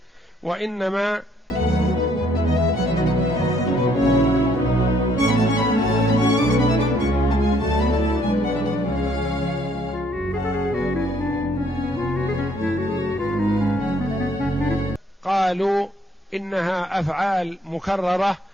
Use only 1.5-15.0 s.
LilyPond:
<<
  \new Staff \with { instrumentName = "Violin section" } { \time 6/8 \key b \mixolydian \tempo 4. = 99 fis''4 b'8 b'8 e''16 dis''16 e''8 | fis''16 e''16 dis''16 fis''16 e''8 dis''8. cis''16 b'8 | cis''4 r2 | \key fis \minor cis'''16 b''16 a''16 cis'''16 b''8 a''8. b''16 cis'''8 |
d'''16 cis'''16 b''16 e'''16 d'''8 cis'''8. a''16 gis''8 | a''8 b''16 a''16 a''8 gis''8 fis''16 e''16 fis''8 | eis''2~ eis''8 r8 | r8 a''4 gis''8 gis''4 |
r8 gis''4. gis''4 | a''8 a''4 f''8 f''4 | fis''8 fis''4. fis''4 | }
  \new Staff \with { instrumentName = "Clarinet" } { \time 6/8 \key b \mixolydian r2. | r2. | r2. | \key fis \minor r2. |
r2. | r2. | r2 r8 eis'8 | fis'8 gis'16 a'16 gis'8 fis'8 e'8 d'8~ |
d'8 cis'16 b16 cis'8 eis'8 fis'16 gis'16 cis'8 | e'8 fis'16 gis'16 fis'8 f'8 dis'8 cis'8~ | cis'8 b16 a16 b8 cis'8 d'16 e'16 r8 | }
  \new Staff \with { instrumentName = "Violin section" } { \time 6/8 \key b \mixolydian << { b'2. | b'2. | cis''4. b'4. | \key fis \minor cis''2. |
b'4. gis'4. | d''4. d''4. | cis''2~ cis''8 r8 | r8 fis''4 d''8 d''4 |
r8 cis''4. cis''4 | cis''8 cis''4 ces''8 ces''4 | cis''8 cis''4. cis''4 | } \\ { a16 b16 dis'16 fis'16 dis'16 b16 gis16 b16 e'16 b16 gis16 b16 | b16 dis'16 fis'16 dis'16 b16 dis'16 fis'16 dis'16 b16 dis'16 fis'16 dis'16 | ais16 cis'16 e'16 fis'16 e'16 cis'16 b16 dis'16 fis'16 dis'16 b16 dis'16 | a16 cis'16 fis'16 cis'16 a16 cis'16 fis'16 cis'16 a16 cis'16 fis'16 cis'16 |
gis16 b16 d'16 gis'16 d'16 b16 gis16 cis'16 eis'16 gis'16 eis'16 cis'16 | a'4. b'4. | gis'2~ gis'8 r8 | r2. |
r2. | r2. | r2. | } >> }
  \new Staff \with { instrumentName = "Viola section" } { \time 6/8 \key b \mixolydian << { b2. | b2. | e'4. dis'4. | \key fis \minor cis'2. |
d'4. eis'4. | fis'8. e'8. d'4. | cis'2~ cis'8 r8 | r2. |
r2. | r2. | r2. | } \\ { a4. gis4. | fis2.~ | fis2. | a2.~ |
a4. gis4. | fis4. gis4. | gis2~ gis8 r8 | r8 cis'4 b8 b4 |
r8 b4. b4 | a8 a4 aes8 aes4 | a8 a4. a4 | } >> }
  \new Staff \with { instrumentName = "Cello section" } { \clef bass \time 6/8 \key b \mixolydian fis4 b,8 b,8 e16 dis16 e8 | fis16 e16 dis16 fis16 e8 dis8. cis16 b,8 | cis4 r2 | \key fis \minor cis'16 b16 a16 cis'16 b8 a8. b16 cis'8 |
d'16 cis'16 b16 e'16 d'8 cis'8. a16 gis8 | a8 b16 a16 a8 gis8 fis16 e16 fis8 | eis2~ eis8 r8 | fis,4. fis,4. |
eis,4. eis,4. | fis,4. aes,4. | fis,4. fis,4. | }
  \new Staff \with { instrumentName = "Double bass section" } { \clef bass \time 6/8 \key b \mixolydian dis,4. e,4. | b,,4. fis,,4. | ais,,4. b,,4. | \key fis \minor a,,4. a,,4. |
b,,4. cis,4. | d,4. b,,4. | cis,2~ cis,8 r8 | fis,,4. fis,,4. |
eis,,4. eis,,4. | fis,,4. aes,,4. | fis,,4. fis,,4. | }
>>